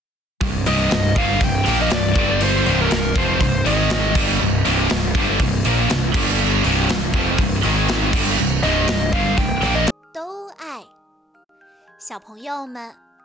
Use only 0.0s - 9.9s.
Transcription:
0.41 C1 C2 G2, kick, open hi-hat
0.66 C1 C2 G2 C3 D#5, open hi-hat
0.91 C1 C2 G2, snare, open hi-hat
1.16 G1 G2 D3 G3 F5, kick, open hi-hat
1.41 C1 C2 G2 G5, kick, open hi-hat
1.66 A#1 A#2 F3 A#3, open hi-hat
1.81 D#5
1.90 C1 C2 G2 D5, snare, open hi-hat
2.15 G1 G2 D3 G3, kick, open hi-hat
2.41 C5, open hi-hat
2.66 C1 C2 G2 C3, open hi-hat
2.82 A#4
2.91 C1 C2 G2, snare, open hi-hat
3.15 F1 F2 C3 F3 C5, kick, open hi-hat
3.40 C1 C2 G2 C5, kick, open hi-hat
3.65 G#1 G#2 D#3 G#3 D#5, open hi-hat
3.90 snare, open hi-hat
4.15 G1 G2 D3 G3, kick, crash
4.40 C1 C2 G2
4.65 C1 C2 G2 C3, open hi-hat
4.90 C1 C2 G2, snare, open hi-hat
5.15 G1 G2 D3 G3, kick, open hi-hat
5.40 C1 C2 G2, kick, open hi-hat
5.65 A#1 A#2 F3 A#3, open hi-hat
5.90 C1 C2 G2, snare, open hi-hat
6.14 G1 G2 D3 G3, kick, crash
6.64 C1 C2 G2 C3, open hi-hat
6.89 C1 C2 G2, snare, open hi-hat
7.14 F1 F2 C3 F3, kick, open hi-hat
7.38 C1 C2 G2, kick, open hi-hat
7.63 G#1 G#2 D#3 G#3, open hi-hat
7.88 snare, open hi-hat
8.13 G1 G2 D3 G3, kick, crash
8.39 C1 C2 G2
8.63 C1 C2 G2 C3 D#5, open hi-hat
8.88 C1 C2 G2, snare, open hi-hat
9.12 G1 G2 D3 G3 F5, kick, open hi-hat
9.38 C1 C2 G2 G5, kick, open hi-hat
9.62 A#1 A#2 F3 A#3, open hi-hat
9.75 D#5
9.87 open hi-hat

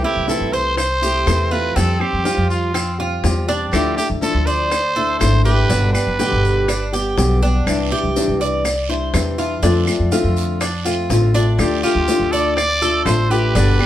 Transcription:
0.03 A3 C4 E4 G4
0.16 C2
0.28 C3 E3 A3 C4 E4 A4, high bongo, maracas
0.40 C2
0.52 C5, high bongo, maracas
0.77 C5, muted nylon-string guitar stroke, high bongo, claves, maracas
1.02 A3 C4 E4 G4, high bongo, maracas
1.26 E2 C3 E3 A3 C4 E4, high bongo, low bongo, claves, maracas
1.51 A3 C4 E4 F4 B4, high bongo, maracas
1.76 F2 F3 G3 C4 G4 A4, high bongo, maracas
2.00 G3 C4 G4, high bongo, claves
2.13 F2
2.24 F3 G3 C4 F4 G4, high bongo, maracas
2.37 F2
2.50 F4, maracas
2.74 C4, muted nylon-string guitar stroke, high bongo, claves, maracas
2.98 G3 C4 F4 G4, high bongo
3.23 E2 F3 G3 C4 G4, high bongo, low bongo, maracas
3.48 G3 C4 D4 G4, high bongo, maracas
3.72 D2 D3 F3 A3 D4 E4 G4, high bongo, claves, maracas
3.97 A3 D4 E4 G4, maracas
4.10 D2
4.21 D3 F3 A3 D4 E4 A4, high bongo, maracas
4.34 D2
4.46 C5 D5, high bongo, maracas
4.71 muted nylon-string guitar stroke, high bongo, claves, maracas
4.96 A3 D4 E4 A4, high bongo
5.19 G#1 D3 F3 A3 D4 E4 C5, high bongo, low bongo, claves, maracas
5.45 A3 D4 E4 G4 B4, high bongo, maracas
5.69 G1 B2 D3 G3 B3 D4 G4, high bongo, maracas
5.93 G3 B3 G4 B4, high bongo, claves, maracas
6.07 G1
6.18 B2 D3 G3 B3 G4, high bongo, maracas
6.32 G1
6.45 maracas
6.68 D4, muted nylon-string guitar stroke, high bongo, claves, maracas
6.92 G3 B3 G4, high bongo, maracas
7.17 B1 B2 D3 G3 B3 G4, high bongo, low bongo, maracas
7.42 G3 B3 D4 G4, high bongo, maracas
7.66 C2 C3 E3 G3 D4 E4, high bongo, long guiro, claves, maracas
7.91 G3 D4 E4 G4
8.04 C2
8.16 C3 E3 G3 D4 E4, high bongo, short guiro, maracas
8.28 C2
8.41 D5, high bongo, short guiro, maracas
8.65 muted nylon-string guitar stroke, high bongo, long guiro, claves, maracas
8.89 G3 D4 E4 C5, high bongo
9.13 E2 C3 E3 G3 D4 E4, high bongo, low bongo, short guiro, claves, maracas
9.38 G3 D4 E4 F4, high bongo, short guiro, maracas
9.62 F2 D3 A3 C4 D4 F4, high bongo, long guiro, maracas
9.87 A3 C4 F4, high bongo, claves, maracas
9.99 F2
10.12 D3 A3 C4 F4, high bongo, short guiro, maracas
10.24 F2
10.36 short guiro, maracas
10.61 D4, muted nylon-string guitar stroke, high bongo, long guiro, claves, maracas
10.85 A3 C4 F4, high bongo, maracas
11.10 A1 D3 A3 C4 F4, high bongo, low bongo, short guiro, maracas
11.34 A3 C4 D4 F4, high bongo, short guiro, maracas
11.58 D2 D3 A3 D4 F4 G4, high bongo, long guiro, claves, maracas
11.83 A3 D4 F4 G4, maracas
11.95 D2
12.07 D3 A3 D4 F4, high bongo, short guiro, maracas
12.20 D2
12.31 A4 D5, high bongo, short guiro, maracas
12.56 D5, muted nylon-string guitar stroke, high bongo, long guiro, claves, maracas
12.81 A3 D4 F4 A4, high bongo, maracas
13.05 A1 D3 A3 D4 F4 C5, high bongo, low bongo, short guiro, claves, maracas
13.30 A3 D4 F4 G4 B4, high bongo, short guiro, maracas
13.55 G1 B2 D3 G3 B3 D4 G4, high bongo, long guiro, maracas
13.79 G3 B3 G4, high bongo, claves

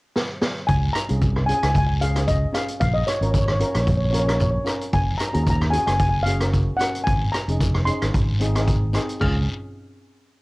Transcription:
0.15 snare
0.41 snare
0.67 C#2 G#5, kick, closed hi-hat, long guiro
0.93 A#5, cross-stick, closed hi-hat, short guiro
1.08 C2 C#4 F4 G#4, closed hi-hat
1.21 kick, closed hi-hat, short guiro
1.36 cross-stick
1.46 C#4 F4 G#4 G#5, closed hi-hat
1.54 G#5
1.63 C#2 G#5, cross-stick, closed hi-hat
1.70 G#5
1.75 G#5, kick, closed hi-hat, long guiro
1.87 G#5
2.01 C#4 F4 G#4 F5, closed hi-hat
2.15 C#4 F4 G#4, cross-stick, closed hi-hat
2.27 D#5, kick, closed hi-hat, short guiro
2.53 C#4 F4 G#4 F5, cross-stick, closed hi-hat, short guiro
2.68 closed hi-hat
2.80 A#1 F5, kick, closed hi-hat, long guiro
2.94 D#5
3.07 C#5, cross-stick, closed hi-hat, short guiro
3.14 C#5
3.21 G#1 C#4 F4 A#4 C#5, closed hi-hat
3.31 C#5, kick, closed hi-hat, short guiro
3.39 C#5
3.46 C#5, cross-stick
3.52 C#5
3.60 C#4 F4 A#4 C#5, closed hi-hat
3.68 C#5
3.75 A#1 C#5, cross-stick, closed hi-hat
3.82 C#5
3.87 C#5, kick, closed hi-hat, long guiro
3.97 C#5
4.05 C#5
4.11 C#4 F4 A#4 C#5, closed hi-hat
4.20 C#5
4.26 C#4 F4 A#4 C#5, cross-stick, closed hi-hat
4.33 C#5
4.40 C#5, kick, closed hi-hat, short guiro
4.51 C#5
4.64 C#4 F4 A#4, cross-stick, closed hi-hat, short guiro
4.81 closed hi-hat
4.93 F#1 G#5, kick, closed hi-hat, long guiro
5.18 A#5, cross-stick, closed hi-hat, short guiro
5.28 A#5
5.33 D#2 C#4 F#4 G#4 A#5, closed hi-hat
5.43 A#5, kick, closed hi-hat, short guiro
5.50 A#5
5.61 cross-stick
5.70 C#4 F#4 G#4 G#5, closed hi-hat
5.78 G#5
5.87 F#1 G#5, cross-stick, closed hi-hat
5.93 G#5
5.99 G#5, kick, closed hi-hat, long guiro
6.09 G#5
6.23 C#4 F#4 F5, closed hi-hat
6.27 G#4
6.40 C#4 F#4 A#4, cross-stick, closed hi-hat
6.54 kick, closed hi-hat, short guiro
6.77 C#4 F#4 F#5, cross-stick, closed hi-hat, short guiro
6.81 A#4
6.95 closed hi-hat
7.04 G#1 G#5, kick, closed hi-hat, long guiro
7.32 A#5, cross-stick, closed hi-hat, short guiro
7.48 F1 C#4 D#4 G#4, closed hi-hat
7.60 kick, closed hi-hat, short guiro
7.74 cross-stick
7.85 C#4 D#4 G#4 C6, closed hi-hat
8.02 G#1, cross-stick, closed hi-hat
8.14 G#1, kick, closed hi-hat, long guiro
8.40 C4 D#4 G#4, closed hi-hat
8.55 C4 D#4 G#4, cross-stick, closed hi-hat
8.67 kick, closed hi-hat, short guiro
8.93 C4 D#4 G#4, cross-stick, closed hi-hat, short guiro
9.09 closed hi-hat
9.20 C#2 C#4 F4 G#4 F6, kick, crash, long guiro

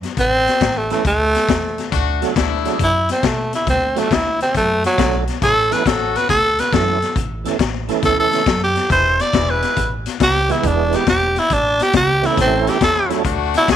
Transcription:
0.03 snare, closed hi-hat
0.17 A1 C4, kick, closed hi-hat
0.47 snare, closed hi-hat
0.61 A1, kick, snare, closed hi-hat
0.78 A3
0.90 E3 A3 C#4 E4 A4, snare, closed hi-hat
1.05 D2 A3, kick, closed hi-hat
1.34 snare, closed hi-hat
1.49 E2, kick, snare, closed hi-hat
1.78 snare, closed hi-hat
1.92 D2 A3 D4 F#4, kick, closed hi-hat
2.21 F#3 A3 D4 F#4 A4, snare, closed hi-hat
2.36 D2 A3 D4 E4, kick, snare, closed hi-hat
2.65 F#3 A3 D4 F#4 G#4, snare, closed hi-hat
2.79 F#2, kick, closed hi-hat
2.84 E4
3.09 C4, snare, closed hi-hat
3.23 B2 A3, kick, snare, closed hi-hat
3.53 E4, snare, closed hi-hat
3.67 D2 C4, kick, snare, closed hi-hat
3.96 F#3 A3 D4 F#4 A4, snare, closed hi-hat
4.11 D2 E4, kick, snare, closed hi-hat
4.40 C4, snare, closed hi-hat
4.55 F#2 A3, kick, snare, closed hi-hat
4.84 F#3, snare, closed hi-hat
4.98 B1 F#3 A3 D4 F#4 A4, kick, snare, closed hi-hat
5.27 snare, closed hi-hat
5.42 A1 A3 C#4 E4 A4, kick, closed hi-hat
5.71 E3 A3 C#4 E4 A4 B4, snare, closed hi-hat
5.86 A1 A3 C#4 F#4 A4, kick, snare, closed hi-hat
6.15 B4, snare, closed hi-hat
6.29 D2 A4, kick, snare, closed hi-hat
6.58 B4, snare, closed hi-hat
6.72 F#2 E3 A3 C#4 E4 F#4 A4, kick, snare, closed hi-hat
7.02 snare, closed hi-hat
7.16 A1, kick, closed hi-hat
7.44 E3 A3 C#4 E4 A4, snare, closed hi-hat
7.59 A1, kick, snare, closed hi-hat
7.88 E3 A3 C#4 E4 A4, snare, closed hi-hat
8.03 D2 A4, kick, snare, closed hi-hat
8.20 A4
8.32 snare, closed hi-hat
8.46 F#2, kick, snare, closed hi-hat
8.64 G4
8.76 snare, closed hi-hat
8.90 E1 G#3 B3 E4 C5, kick, closed hi-hat
9.19 D5, snare, closed hi-hat
9.33 E1 G#3 B3 E4, kick, snare, closed hi-hat
9.50 B4
9.62 snare, closed hi-hat
9.77 A1, kick, closed hi-hat
10.06 snare, closed hi-hat
10.20 C#2 G4, kick, snare, closed hi-hat
10.48 E3 G#3 B3 E4 G#4, snare, closed hi-hat
10.63 E1 D4, kick, closed hi-hat
10.92 G4, snare, closed hi-hat
11.07 E1 G4, kick, snare, closed hi-hat
11.36 E4, snare, closed hi-hat
11.50 A1 D4, kick, closed hi-hat
11.79 G4, snare, closed hi-hat
11.93 C#2 G4, kick, snare, closed hi-hat
12.22 E3 A3 C#4 E4 A4, snare, closed hi-hat
12.37 A1 A3 C#4 E4, kick, snare, closed hi-hat
12.41 C4
12.67 G4, snare, closed hi-hat
12.81 E2 A3 C#4 E4 A4, kick, snare, closed hi-hat
13.09 F#3 A3 D4 F#4 A4, snare, closed hi-hat
13.24 D2 A3 D4 F#4, kick, closed hi-hat
13.54 E4, snare, closed hi-hat
13.68 D#2 A4, kick, snare, closed hi-hat

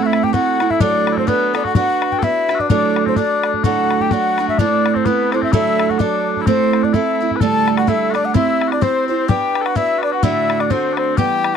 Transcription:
Already playing: A2 A3 C4 E4 A4
0.03 F#4 E5
0.07 E4
0.13 bodhran
0.23 G4 G5, bodhran
0.33 A3 C4 E4 F#4 A4 F#5, bodhran
0.60 C4 E4 A4, bodhran
0.70 E4 E5, bodhran
0.80 D2 A2 F#3 A3 D4 A4 D5, bodhran
1.07 bodhran
1.13 E4
1.17 C4 C5, bodhran
1.27 F#3 A3 B3 D4 A4 B4, bodhran
1.54 F#3 A3 D4 A4 D5, bodhran
1.64 F#4 F#5, bodhran
1.75 B3 D4 F#4 B4 F#5, bodhran
2.02 bodhran
2.12 G5, bodhran
2.18 B3 A4
2.22 D4 E4 F#4 B4 E5, bodhran
2.49 D4 F#4 B4, bodhran
2.55 F#4
2.59 D4 D5, bodhran
2.69 D2 A2 F#3 A3 D4 A4 D5, bodhran
2.96 bodhran
3.06 C4 C5, bodhran
3.16 F#3 A3 D4 A4 D5, bodhran
3.43 bodhran
3.54 bodhran
3.64 D2 A2 F#3 A3 D4 F#4 A4 F#5, bodhran
3.90 bodhran
4.00 G4 G5, bodhran
4.11 F#3 A3 D4 F#4 A4 F#5, bodhran
4.38 F#3 A3 D4 A4, bodhran
4.48 E5, bodhran
4.58 A2 A3 C4 D4 E4 A4 D5, bodhran
4.86 bodhran
4.94 C4 C5, bodhran
5.05 A3 B3 C4 E4 A4 B4, bodhran
5.32 C4 E4 A4 C5, bodhran
5.36 D4
5.41 C4 E5, bodhran
5.52 D2 A2 F#3 A3 D4 E4 A4 E5, bodhran
5.79 bodhran
5.89 F#4 F#5, bodhran
5.98 F#3 A3 D4 A4 D5, bodhran
6.37 bodhran
6.41 E4
6.46 A2 A3 C4 E4 A4 C5, bodhran
6.73 bodhran
6.83 D4 D5, bodhran
6.93 A3 C4 E4 A4 E5, bodhran
7.03 E4
7.13 E4
7.21 C4 E4 A4
7.31 bodhran
7.36 B4
7.40 D2 A2 D3 G3 A3 A4 A5, bodhran
7.68 bodhran
7.77 F#4 F#5, bodhran
7.87 D3 G3 A3 E4 A4 E5, bodhran
8.10 D4 F#4 A4
8.15 D3 G3 A3 D5, bodhran
8.25 F#5
8.34 C4 E4 G4 C5 E5, bodhran
8.61 bodhran
8.67 F#4
8.72 D4 D5, bodhran
8.81 C4 E4 G4 C5, bodhran
9.08 E4 G4 C5
9.28 B3 D4 G4 B4 G5, bodhran
9.55 bodhran
9.61 A4
9.65 F#4 F#5, bodhran
9.75 B3 D4 E4 F#4 B4 E5, bodhran
9.98 F#4
10.02 D4 D5, bodhran
10.12 F#4 F#5
10.23 D2 A2 D3 A3 D4 E4 F#4 E5, bodhran
10.50 bodhran
10.60 D4 D5, bodhran
10.70 D3 A3 C4 D4 F#4 C5, bodhran
10.93 D4
10.97 C4 C5, bodhran
11.17 E3 G3 B3 G4 G5, bodhran
11.44 bodhran

